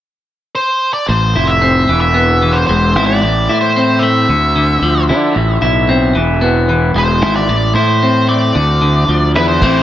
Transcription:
0.55 0.93 C5 medium
0.93 1.08 D5 medium
1.08 1.34 A1 medium
1.08 1.89 A2 medium
1.08 1.50 C5 medium
1.35 1.85 F1 medium
1.35 2.96 E4 medium
1.47 2.00 E5 medium
1.62 1.89 C4 medium
1.89 2.65 E1 medium
1.89 2.42 E3 medium
2.01 2.56 E5 medium
2.14 3.21 B3 medium
2.42 4.29 E3 medium
2.53 2.66 C5 medium
2.67 2.95 E1 medium
2.67 3.22 G#3 medium
2.67 3.06 C5 medium
2.95 3.20 G#1 medium
2.95 3.49 E4 medium
3.06 3.57 D5 medium
3.22 3.47 A1 medium
3.22 4.29 A2 medium
3.49 4.25 A2 medium
3.49 4.32 E4 medium
3.61 4.03 C5 medium
3.76 4.29 C4 medium
3.99 4.29 A3 medium
3.99 5.03 E5 medium
4.28 4.78 D2 medium
4.28 4.55 D3 medium
4.56 5.35 D3 medium
4.82 5.11 D2 medium
4.82 5.36 F3 medium
5.09 5.34 D3 medium
5.09 5.61 E4 medium
5.35 5.60 A1 medium
5.35 6.15 A2 medium
5.62 6.12 B1 medium
5.62 7.21 E4 medium
5.89 6.15 C4 medium
6.15 6.91 E1 medium
6.15 6.69 E3 medium
6.41 7.48 B3 medium
6.69 8.55 E3 medium
6.95 7.22 E1 medium
6.95 7.49 G#3 medium
6.95 7.35 C5 medium
7.22 7.47 G#1 medium
7.22 7.75 E4 medium
7.36 7.73 D5 medium
7.48 7.73 A1 medium
7.48 8.56 A2 medium
7.74 8.51 A2 medium
7.74 8.55 E4 medium
7.74 8.28 C5 medium
8.02 8.55 C4 medium
8.29 8.55 A3 medium
8.29 9.31 D5 medium
8.55 9.05 D2 medium
8.55 8.80 D3 medium
8.81 9.62 D3 medium
9.08 9.36 D2 medium
9.08 9.62 F3 medium
9.36 9.61 E2 medium
9.36 9.62 E4 medium
9.36 9.48 B4 medium
9.48 9.82 C5 medium
9.62 9.82 A1 medium
9.62 9.82 E3 medium
9.62 9.82 A3 medium
9.62 9.82 C4 medium
9.62 9.82 E4 medium
9.62 kick medium
9.62 crash medium

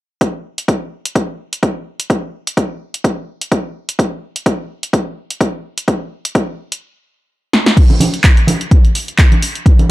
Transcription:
0.21 kick loud
0.21 closed hi-hat soft
0.58 closed hi-hat medium
0.68 kick loud
0.68 closed hi-hat soft
1.05 closed hi-hat medium
1.15 kick loud
1.15 closed hi-hat soft
1.53 closed hi-hat medium
1.63 kick loud
1.63 closed hi-hat soft
2.00 closed hi-hat medium
2.10 kick loud
2.10 closed hi-hat soft
2.47 closed hi-hat medium
2.57 kick loud
2.57 closed hi-hat soft
2.94 closed hi-hat medium
3.04 kick loud
3.04 closed hi-hat soft
3.41 closed hi-hat medium
3.52 kick loud
3.52 closed hi-hat soft
3.89 closed hi-hat medium
3.99 kick loud
3.99 closed hi-hat soft
4.36 closed hi-hat medium
4.46 kick loud
4.46 closed hi-hat soft
4.83 closed hi-hat medium
4.93 kick loud
4.93 closed hi-hat soft
5.30 closed hi-hat medium
5.41 kick loud
5.41 closed hi-hat soft
5.78 closed hi-hat medium
5.88 kick loud
5.88 closed hi-hat soft
6.25 closed hi-hat medium
6.35 kick loud
6.35 closed hi-hat soft
6.72 closed hi-hat medium
7.53 snare medium
7.66 snare medium
7.77 kick loud
7.77 closed hi-hat medium
7.77 crash medium
7.90 closed hi-hat soft
7.90 tambourine soft
7.90 high conga medium
8.00 open hi-hat medium
8.00 tambourine medium
8.00 high conga medium
8.13 closed hi-hat soft
8.13 tambourine soft
8.24 kick loud
8.24 clap loud
8.24 closed hi-hat medium
8.24 tambourine medium
8.37 closed hi-hat soft
8.37 tambourine soft
8.47 open hi-hat loud
8.47 tambourine medium
8.47 high conga medium
8.61 closed hi-hat soft
8.61 tambourine soft
8.71 kick loud
8.71 closed hi-hat medium
8.85 closed hi-hat soft
8.85 tambourine soft
8.95 open hi-hat medium
8.95 tambourine medium
9.08 closed hi-hat soft
9.08 tambourine soft
9.19 kick loud
9.19 clap loud
9.19 closed hi-hat medium
9.32 closed hi-hat soft
9.32 tambourine soft
9.32 high conga medium
9.42 open hi-hat loud
9.42 tambourine medium
9.55 closed hi-hat soft
9.55 tambourine soft
9.66 kick loud
9.66 closed hi-hat medium
9.79 closed hi-hat soft
9.79 tambourine soft
9.79 high conga medium

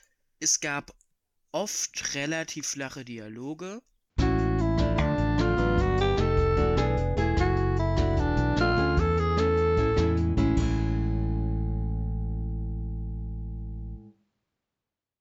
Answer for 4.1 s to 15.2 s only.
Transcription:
4.18 4.98 A1 medium
4.18 4.96 A2 soft
4.18 4.75 G#3 soft
4.18 4.75 C#4 soft
4.18 4.75 E4 soft
4.18 4.62 F#4 medium
4.18 kick medium
4.18 cross-stick medium
4.18 closed hi-hat medium
4.38 closed hi-hat soft
4.58 4.92 E4 medium
4.58 closed hi-hat soft
4.77 5.35 F3 medium
4.77 5.35 A3 soft
4.77 5.36 D4 medium
4.77 kick medium
4.77 cross-stick medium
4.77 closed hi-hat soft
4.94 5.17 D2 medium
4.94 5.03 E4 medium
4.94 kick soft
4.94 closed hi-hat soft
4.99 5.76 D3 medium
4.99 5.42 D4 medium
5.18 5.55 A1 medium
5.18 closed hi-hat soft
5.38 5.55 F3 medium
5.38 5.55 A3 medium
5.38 5.55 D4 medium
5.38 5.82 F4 medium
5.38 cross-stick medium
5.38 closed hi-hat soft
5.57 5.76 A1 medium
5.57 6.14 F#3 medium
5.57 6.14 B3 medium
5.57 6.14 D4 medium
5.57 closed hi-hat soft
5.77 6.15 G1 medium
5.77 6.15 G2 soft
5.77 kick medium
5.77 closed hi-hat medium
5.81 5.99 F#4 medium
5.97 6.22 G4 medium
5.97 closed hi-hat soft
6.17 6.57 F1 medium
6.17 6.56 A3 medium
6.17 6.56 D#4 soft
6.17 6.56 G4 medium
6.17 cross-stick medium
6.17 closed hi-hat soft
6.21 6.99 A4 medium
6.37 kick soft
6.37 closed hi-hat soft
6.57 6.76 E1 medium
6.57 6.95 E3 medium
6.57 6.74 A3 soft
6.57 6.74 D4 medium
6.57 6.74 F#4 medium
6.57 kick soft
6.57 closed hi-hat soft
6.77 6.96 B1 medium
6.77 7.14 B3 medium
6.77 7.14 D4 medium
6.77 7.14 G#4 medium
6.77 cross-stick medium
6.77 closed hi-hat soft
6.97 7.16 F1 medium
6.97 closed hi-hat soft
7.17 7.36 E1 medium
7.17 7.94 A3 medium
7.17 7.94 E4 medium
7.17 7.94 G#4 medium
7.17 closed hi-hat soft
7.37 8.17 F#1 medium
7.37 8.16 F#3 soft
7.37 7.76 F#4 medium
7.37 kick medium
7.37 cross-stick medium
7.37 closed hi-hat soft
7.56 closed hi-hat soft
7.76 8.21 E4 medium
7.76 closed hi-hat soft
7.96 8.54 A3 medium
7.96 8.54 D4 medium
7.96 8.54 F#4 medium
7.96 kick medium
7.96 cross-stick medium
7.96 closed hi-hat soft
8.17 8.36 E1 medium
8.17 8.55 E3 soft
8.17 8.58 D4 medium
8.17 kick soft
8.17 closed hi-hat medium
8.37 8.56 B1 medium
8.37 closed hi-hat soft
8.56 8.75 A#1 medium
8.56 8.69 F3 soft
8.56 8.70 A3 medium
8.56 8.70 D4 medium
8.56 cross-stick medium
8.56 closed hi-hat soft
8.60 9.01 F4 medium
8.76 8.95 D2 medium
8.76 9.34 A3 medium
8.76 9.34 C#4 medium
8.76 9.34 G#4 medium
8.76 closed hi-hat soft
8.97 9.77 E2 medium
8.97 9.75 E3 soft
8.97 9.21 A4 medium
8.97 kick medium
8.97 closed hi-hat medium
9.17 9.40 G#4 medium
9.17 closed hi-hat soft
9.37 9.75 A3 medium
9.37 9.76 C#4 medium
9.37 10.18 A4 medium
9.37 cross-stick medium
9.37 closed hi-hat soft
9.57 closed hi-hat soft
9.77 9.96 A1 medium
9.77 10.55 A2 medium
9.77 9.89 G#3 soft
9.77 9.89 C#4 soft
9.77 9.89 E4 medium
9.77 kick medium
9.77 closed hi-hat soft
9.96 10.35 E2 medium
9.96 10.33 G#3 medium
9.96 10.34 C#4 medium
9.96 10.34 E4 medium
9.96 cross-stick medium
9.96 closed hi-hat soft
10.17 closed hi-hat soft
10.37 10.55 A1 medium
10.37 10.57 G#3 medium
10.37 10.59 C#4 medium
10.37 10.60 E4 medium
10.37 kick soft
10.37 closed hi-hat soft
10.56 13.93 A1 medium
10.56 14.06 A2 soft
10.56 14.08 G#3 medium
10.56 kick medium
10.56 crash medium
10.60 14.10 C#4 medium
10.60 14.12 E4 medium

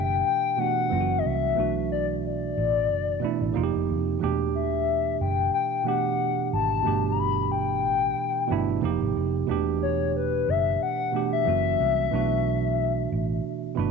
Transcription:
0.00 0.21 F#1 loud
0.00 0.13 B2 medium
0.00 0.14 E3 medium
0.00 0.14 A3 medium
0.00 0.15 D4 medium
0.00 0.16 G4 medium
0.00 0.25 G5 loud
0.26 0.60 G5 loud
0.57 0.90 B2 medium
0.57 0.88 E3 medium
0.57 0.91 A3 medium
0.57 0.92 D4 medium
0.57 1.20 F#5 loud
0.61 0.92 F#4 medium
0.90 1.20 F#1 loud
0.90 1.50 E3 medium
0.90 1.51 F#3 medium
0.90 1.51 A#3 medium
0.90 1.52 C#4 medium
0.94 0.99 F4 medium
1.00 1.56 F#4 medium
1.18 1.27 D#5 medium
1.25 1.53 C2 medium
1.25 1.90 E5 medium
1.55 2.52 B1 loud
1.55 2.77 B2 medium
1.55 2.77 E3 medium
1.55 2.78 A3 medium
1.55 2.78 D4 medium
1.60 2.79 F#4 medium
1.92 2.06 D5 medium
2.25 3.84 D5 loud
2.58 2.90 A1 loud
2.90 3.18 F#1 loud
3.20 3.53 B2 medium
3.20 3.54 E3 medium
3.20 3.54 A3 medium
3.20 3.55 D4 medium
3.20 muted fingered electric bass stroke soft
3.24 3.56 E4 medium
3.41 3.53 A1 medium
3.52 4.14 C3 medium
3.52 4.14 F3 medium
3.52 4.15 A#3 medium
3.52 4.15 D#4 medium
3.57 3.71 F1 loud
3.57 3.62 F4 medium
3.63 4.19 G4 loud
3.75 3.91 F1 medium
3.90 4.17 F2 medium
4.19 5.16 E1 loud
4.19 5.40 B2 medium
4.19 5.41 E3 medium
4.19 5.42 A3 medium
4.19 5.42 D4 medium
4.24 5.43 G4 loud
4.55 5.16 E5 medium
5.21 5.49 F#1 medium
5.21 5.51 G5 loud
5.54 5.84 G5 medium
5.84 6.75 B2 medium
5.84 6.75 E3 medium
5.84 6.76 A3 medium
5.84 6.77 D4 medium
5.84 6.48 F#5 loud
5.88 6.77 G4 medium
6.53 6.80 G#1 medium
6.53 7.13 A5 loud
6.83 7.85 G1 loud
6.83 8.04 B2 medium
6.83 8.05 E3 medium
6.83 8.05 A3 medium
6.83 8.06 D4 medium
6.87 8.06 G4 medium
7.12 7.20 A#5 medium
7.19 7.51 B5 medium
7.52 9.11 G5 loud
7.85 8.12 A1 medium
8.48 8.78 G1 medium
8.48 8.81 B2 medium
8.48 8.82 E3 medium
8.48 8.82 A3 medium
8.48 8.83 D4 medium
8.52 8.83 E4 loud
8.81 8.98 F1 loud
8.81 9.41 C3 loud
8.81 9.42 F3 loud
8.81 9.42 A#3 medium
8.81 9.43 D#4 medium
8.85 9.44 G4 loud
9.02 9.13 G#1 loud
9.17 9.44 F1 medium
9.46 10.43 E1 loud
9.46 10.68 B2 medium
9.46 10.68 E3 medium
9.46 10.69 A3 medium
9.46 10.69 D4 medium
9.51 10.70 G4 loud
9.82 10.12 C#5 medium
10.17 10.51 B4 loud
10.48 10.76 F#1 loud
10.48 10.81 E5 loud
10.83 11.28 F#5 loud
11.12 11.45 B2 medium
11.12 11.43 E3 medium
11.12 11.46 A3 medium
11.12 11.46 D4 medium
11.16 11.47 G4 medium
11.33 13.91 E5 medium
11.44 11.75 F#1 medium
11.44 12.05 E3 medium
11.44 12.06 F#3 medium
11.44 12.06 A#3 medium
11.44 12.07 C#4 medium
11.49 12.07 F#4 medium
11.80 12.08 C2 medium
12.10 13.07 B1 loud
12.10 13.32 B2 medium
12.10 13.32 E3 medium
12.10 13.33 A3 medium
12.10 13.33 D4 medium
12.15 13.34 F#4 loud
13.12 13.40 A1 medium
13.75 13.91 G1 loud
13.75 13.91 B2 medium
13.75 13.91 E3 medium
13.75 13.91 A3 medium
13.75 13.91 D4 medium
13.75 13.91 B5 medium
13.79 13.91 F#4 loud

